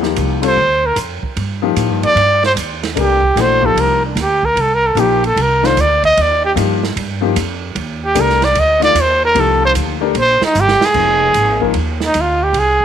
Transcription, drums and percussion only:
0.03 snare soft
0.16 hi-hat pedal soft
0.16 ride medium
0.43 ride medium
0.96 hi-hat pedal medium
0.96 ride medium
1.23 kick medium
1.37 ride medium
1.76 hi-hat pedal medium
1.76 ride medium
2.03 ride soft
2.17 ride medium
2.43 snare soft
2.57 hi-hat pedal medium
2.57 ride medium
2.83 snare medium
2.83 ride soft
2.97 ride medium
3.23 kick medium
3.37 snare soft
3.37 hi-hat pedal soft
3.37 ride medium
3.63 kick medium
3.77 ride medium
4.17 snare soft
4.17 hi-hat pedal medium
4.17 ride medium
4.43 kick medium
4.57 ride medium
4.97 hi-hat pedal soft
4.97 ride medium
5.24 ride soft
5.37 ride medium
5.64 snare medium
5.77 hi-hat pedal medium
5.77 ride medium
6.03 kick medium
6.03 ride soft
6.17 ride medium
6.57 hi-hat pedal medium
6.57 ride medium
6.83 snare medium
6.97 ride medium
7.36 hi-hat pedal medium
7.36 ride medium
7.76 ride medium
8.16 hi-hat pedal medium
8.16 ride medium
8.29 snare soft
8.42 snare medium
8.42 ride soft
8.55 ride medium
8.82 snare soft
8.82 ride medium
8.96 hi-hat pedal medium
8.96 ride medium
9.36 ride medium
9.75 hi-hat pedal medium
9.75 ride medium
10.15 ride medium
10.42 snare medium
10.55 hi-hat pedal medium
10.68 snare medium
10.81 snare medium
10.94 kick medium
10.94 crash medium
11.34 hi-hat pedal medium
11.34 ride medium
11.61 kick soft
11.74 ride medium
12.00 snare medium
12.14 hi-hat pedal medium
12.14 ride medium
12.54 ride medium
12.81 kick soft

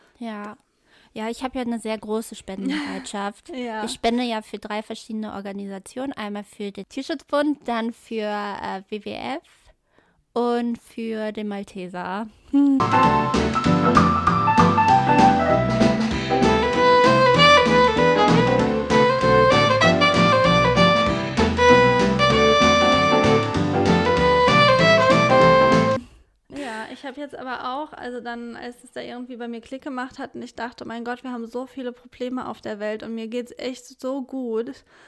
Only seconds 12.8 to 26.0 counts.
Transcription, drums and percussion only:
12.91 ride medium
13.03 kick soft
13.03 ride medium
13.34 kick soft
13.34 snare medium
13.34 hi-hat pedal medium
13.34 ride medium
13.53 ride medium
13.64 kick soft
13.64 ride medium
13.95 kick soft
13.95 snare medium
13.95 hi-hat pedal medium
13.95 ride medium
14.26 kick soft
14.26 ride medium
14.57 kick soft
14.57 snare medium
14.57 hi-hat pedal medium
14.57 ride medium
14.88 kick soft
14.88 ride medium
15.18 kick soft
15.18 snare medium
15.18 hi-hat pedal medium
15.18 ride medium
15.68 snare medium
15.80 snare loud
15.80 hi-hat pedal medium
15.99 snare medium
16.11 kick medium
16.11 crash medium
16.42 kick soft
16.42 snare medium
16.42 hi-hat pedal medium
16.42 ride medium
16.73 kick soft
16.73 ride medium
17.04 kick soft
17.04 snare medium
17.04 hi-hat pedal medium
17.04 ride medium
17.34 kick soft
17.34 ride medium
17.65 kick soft
17.65 snare medium
17.65 hi-hat pedal medium
17.65 ride medium
17.84 ride soft
17.97 kick soft
17.97 ride medium
18.28 kick soft
18.28 snare medium
18.28 hi-hat pedal medium
18.28 ride medium
18.47 ride medium
18.59 kick soft
18.59 ride medium
18.90 kick soft
18.90 snare medium
18.90 hi-hat pedal medium
18.90 ride medium
19.21 kick soft
19.21 ride medium
19.52 kick soft
19.52 snare medium
19.52 hi-hat pedal medium
19.52 ride medium
19.83 kick soft
19.83 ride medium
20.14 kick soft
20.14 snare medium
20.14 hi-hat pedal medium
20.14 ride medium
20.44 kick soft
20.44 ride medium
20.76 snare soft
20.76 hi-hat pedal medium
20.95 snare medium
21.06 kick medium
21.06 crash medium
21.37 kick soft
21.37 snare medium
21.37 hi-hat pedal medium
21.37 ride medium
21.57 ride soft
21.68 kick soft
21.68 ride medium
21.99 kick soft
21.99 snare medium
21.99 hi-hat pedal medium
21.99 ride medium
22.19 ride soft
22.30 kick soft
22.30 ride medium
22.61 kick soft
22.61 snare medium
22.61 hi-hat pedal medium
22.61 ride medium
22.81 ride medium
22.92 kick soft
22.92 ride medium
23.23 kick soft
23.23 snare medium
23.23 hi-hat pedal medium
23.23 ride medium
23.43 ride soft
23.54 kick soft
23.54 ride medium
23.85 kick soft
23.85 snare medium
23.85 hi-hat pedal medium
23.85 ride medium
24.05 ride soft
24.16 kick soft
24.16 ride medium
24.47 kick soft
24.47 snare medium
24.47 hi-hat pedal medium
24.47 ride medium
24.78 kick soft
24.78 ride medium
25.10 kick soft
25.10 snare medium
25.10 hi-hat pedal medium
25.10 ride medium
25.29 ride medium
25.41 kick soft
25.41 ride medium
25.72 kick soft
25.72 snare medium
25.72 hi-hat pedal medium
25.72 ride medium
25.91 ride soft

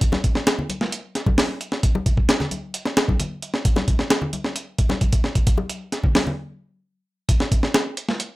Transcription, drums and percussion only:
0.01 kick loud
0.01 closed hi-hat medium
0.12 snare soft
0.12 high bongo medium
0.12 high conga medium
0.24 kick medium
0.24 closed hi-hat medium
0.35 snare medium
0.47 snare loud
0.47 closed hi-hat medium
0.59 low conga medium
0.69 closed hi-hat medium
0.69 high conga medium
0.81 snare soft
0.92 closed hi-hat medium
1.15 snare soft
1.15 closed hi-hat medium
1.26 kick loud
1.26 high bongo soft
1.26 high conga medium
1.38 snare loud
1.38 open hi-hat medium
1.61 closed hi-hat medium
1.72 snare soft
1.83 kick loud
1.83 closed hi-hat medium
1.95 high bongo medium
1.95 high conga medium
2.06 kick loud
2.06 closed hi-hat medium
2.17 kick medium
2.29 snare loud
2.29 closed hi-hat medium
2.40 snare soft
2.40 low conga medium
2.51 closed hi-hat medium
2.51 high conga medium
2.74 closed hi-hat medium
2.85 snare soft
2.85 high bongo medium
2.97 snare loud
2.97 closed hi-hat medium
3.08 kick loud
3.08 high conga medium
3.20 closed hi-hat medium
3.20 low conga medium
3.42 closed hi-hat medium
3.54 snare medium
3.65 kick loud
3.65 closed hi-hat medium
3.76 snare soft
3.76 high bongo medium
3.76 high conga medium
3.88 kick medium
3.88 closed hi-hat medium
3.99 snare medium
4.10 snare loud
4.10 closed hi-hat medium
4.22 low conga medium
4.33 closed hi-hat medium
4.33 high conga medium
4.44 snare soft
4.56 closed hi-hat medium
4.78 kick loud
4.78 closed hi-hat medium
4.89 snare soft
4.89 high bongo soft
4.89 high conga medium
5.01 kick medium
5.01 closed hi-hat medium
5.12 kick loud
5.12 closed hi-hat medium
5.24 snare soft
5.35 kick medium
5.35 closed hi-hat medium
5.47 kick loud
5.47 closed hi-hat medium
5.57 high bongo medium
5.57 high conga medium
5.70 closed hi-hat medium
5.92 snare soft
5.92 closed hi-hat medium
6.03 kick medium
6.03 low conga medium
6.15 snare loud
6.15 open hi-hat medium
6.15 high conga medium
6.27 low conga medium
7.29 kick loud
7.29 closed hi-hat medium
7.40 snare soft
7.52 kick loud
7.52 closed hi-hat medium
7.63 snare medium
7.74 snare loud
7.74 closed hi-hat medium
7.97 closed hi-hat medium
8.09 snare soft
8.20 closed hi-hat medium

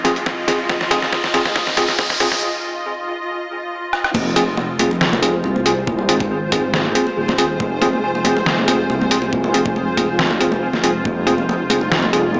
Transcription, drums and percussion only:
0.05 snare medium
0.05 closed hi-hat medium
0.16 closed hi-hat soft
0.26 kick loud
0.26 snare medium
0.48 snare loud
0.48 closed hi-hat medium
0.69 kick loud
0.69 snare medium
0.81 snare medium
0.91 snare medium
0.91 closed hi-hat medium
1.02 snare medium
1.13 kick loud
1.13 snare medium
1.24 snare medium
1.34 snare loud
1.34 closed hi-hat medium
1.45 snare medium
1.56 kick loud
1.56 snare medium
1.67 snare medium
1.77 snare loud
1.77 closed hi-hat medium
1.89 snare medium
1.89 closed hi-hat soft
1.99 kick loud
1.99 snare loud
2.10 snare medium
2.20 snare loud
2.20 closed hi-hat medium
2.32 snare medium
3.93 cross-stick medium
4.04 cross-stick medium
4.14 kick loud
4.14 crash loud
4.14 high conga loud
4.36 closed hi-hat medium
4.36 muted conga soft
4.48 high conga medium
4.57 muted conga medium
4.79 closed hi-hat medium
4.79 high conga medium
4.91 muted conga soft
5.01 snare loud
5.12 muted conga medium
5.12 high conga medium
5.23 closed hi-hat medium
5.44 muted conga medium
5.56 high conga medium
5.66 closed hi-hat medium
5.66 muted conga medium
5.87 kick loud
5.87 high conga medium
5.99 muted conga medium
6.09 closed hi-hat medium
6.20 kick loud
6.20 muted conga medium
6.20 high conga medium
6.52 kick medium
6.52 closed hi-hat medium
6.52 muted conga medium
6.52 high conga loud
6.74 snare loud
6.74 muted conga medium
6.85 high conga medium
6.95 closed hi-hat medium
7.07 muted conga soft
7.28 snare soft
7.28 muted conga medium
7.28 high conga loud
7.38 closed hi-hat medium
7.60 kick loud
7.60 muted conga soft
7.60 high conga medium
7.82 closed hi-hat medium
7.82 muted conga medium
7.93 high conga medium
8.15 muted conga medium
8.24 closed hi-hat medium
8.24 high conga loud
8.37 muted conga medium
8.46 snare loud
8.58 high conga medium
8.68 closed hi-hat medium
8.68 muted conga medium
8.90 muted conga medium
9.01 high conga medium
9.11 closed hi-hat medium
9.22 muted conga medium
9.33 kick loud
9.33 high conga medium
9.44 muted conga medium
9.54 closed hi-hat medium
9.65 kick loud
9.65 high conga medium
9.76 muted conga soft
9.97 kick medium
9.97 closed hi-hat medium
9.97 muted conga medium
9.97 high conga medium
10.19 snare loud
10.30 muted conga soft
10.30 high conga medium
10.41 closed hi-hat medium
10.52 muted conga medium
10.73 snare soft
10.73 high conga medium
10.84 closed hi-hat medium
10.84 muted conga soft
11.05 kick loud
11.05 high conga medium
11.27 closed hi-hat medium
11.27 muted conga soft
11.38 high conga medium
11.49 muted conga medium
11.70 closed hi-hat medium
11.70 high conga medium
11.81 muted conga medium
11.92 snare loud
12.02 muted conga medium
12.02 high conga medium
12.13 closed hi-hat medium
12.34 muted conga medium

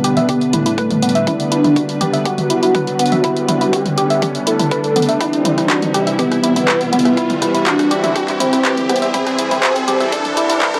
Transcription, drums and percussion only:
0.04 closed hi-hat medium
0.17 closed hi-hat soft
0.17 mid tom medium
0.29 kick loud
0.29 closed hi-hat medium
0.41 closed hi-hat soft
0.53 closed hi-hat loud
0.53 mid tom medium
0.66 closed hi-hat medium
0.78 kick loud
0.78 closed hi-hat soft
0.91 closed hi-hat soft
0.91 mid tom medium
1.02 closed hi-hat medium
1.09 closed hi-hat medium
1.15 closed hi-hat soft
1.27 kick loud
1.27 closed hi-hat medium
1.27 mid tom medium
1.40 closed hi-hat soft
1.52 closed hi-hat loud
1.64 closed hi-hat soft
1.64 mid tom medium
1.76 kick loud
1.76 closed hi-hat medium
1.89 closed hi-hat soft
2.01 closed hi-hat loud
2.01 mid tom medium
2.14 closed hi-hat soft
2.25 kick loud
2.25 closed hi-hat medium
2.38 closed hi-hat soft
2.38 mid tom medium
2.50 closed hi-hat loud
2.63 closed hi-hat medium
2.75 kick loud
2.75 closed hi-hat soft
2.75 mid tom medium
2.87 closed hi-hat soft
2.99 closed hi-hat loud
3.06 closed hi-hat medium
3.12 closed hi-hat soft
3.12 mid tom medium
3.24 kick loud
3.24 closed hi-hat medium
3.37 closed hi-hat soft
3.49 closed hi-hat loud
3.49 mid tom medium
3.61 closed hi-hat soft
3.73 kick loud
3.73 closed hi-hat medium
3.86 closed hi-hat soft
3.86 mid tom medium
3.98 closed hi-hat medium
4.10 closed hi-hat soft
4.22 kick loud
4.22 closed hi-hat medium
4.22 mid tom medium
4.35 closed hi-hat soft
4.47 closed hi-hat loud
4.59 closed hi-hat medium
4.59 mid tom medium
4.71 kick loud
4.71 closed hi-hat soft
4.84 closed hi-hat soft
4.96 closed hi-hat medium
4.96 mid tom medium
5.02 closed hi-hat medium
5.09 closed hi-hat soft
5.21 kick loud
5.21 cross-stick medium
5.21 closed hi-hat medium
5.33 closed hi-hat soft
5.45 closed hi-hat loud
5.45 mid tom medium
5.58 cross-stick medium
5.58 closed hi-hat soft
5.70 kick loud
5.70 clap loud
5.70 closed hi-hat medium
5.82 closed hi-hat soft
5.82 mid tom medium
5.94 cross-stick medium
5.94 closed hi-hat medium
6.07 closed hi-hat soft
6.19 kick loud
6.19 closed hi-hat medium
6.19 mid tom medium
6.32 cross-stick medium
6.32 closed hi-hat soft
6.44 closed hi-hat loud
6.56 closed hi-hat medium
6.56 mid tom medium
6.68 kick loud
6.68 cross-stick medium
6.68 clap loud
6.68 closed hi-hat soft
6.81 closed hi-hat soft
6.93 closed hi-hat medium
6.93 mid tom medium
6.99 closed hi-hat medium
7.05 cross-stick medium
7.05 closed hi-hat soft
7.17 kick loud
7.17 closed hi-hat medium
7.30 closed hi-hat soft
7.30 mid tom medium
7.42 cross-stick medium
7.42 closed hi-hat loud
7.55 closed hi-hat soft
7.66 kick loud
7.66 clap loud
7.66 closed hi-hat medium
7.66 mid tom medium
7.79 cross-stick medium
7.79 closed hi-hat soft
7.91 closed hi-hat medium
8.04 closed hi-hat soft
8.04 mid tom medium
8.16 kick loud
8.16 cross-stick medium
8.16 closed hi-hat medium
8.28 clap soft
8.28 closed hi-hat soft
8.40 closed hi-hat loud
8.40 mid tom loud
8.53 cross-stick medium
8.53 closed hi-hat medium
8.65 kick loud
8.65 clap loud
8.65 closed hi-hat soft
8.78 closed hi-hat soft
8.78 mid tom medium
8.89 cross-stick medium
8.89 closed hi-hat medium
8.96 closed hi-hat medium
9.02 closed hi-hat soft
9.14 kick loud
9.14 closed hi-hat medium
9.14 mid tom medium
9.27 cross-stick medium
9.27 closed hi-hat soft
9.39 closed hi-hat loud
9.51 closed hi-hat soft
9.51 mid tom medium
9.63 kick loud
9.63 cross-stick medium
9.63 clap loud
9.63 closed hi-hat medium
9.76 closed hi-hat soft
9.88 closed hi-hat medium
9.88 mid tom loud
10.00 cross-stick medium
10.00 closed hi-hat soft
10.12 kick loud
10.12 closed hi-hat medium
10.25 closed hi-hat soft
10.25 mid tom medium
10.37 cross-stick medium
10.37 closed hi-hat loud
10.50 closed hi-hat medium
10.62 kick loud
10.62 clap loud
10.62 closed hi-hat soft
10.62 mid tom loud
10.74 cross-stick medium
10.74 closed hi-hat soft

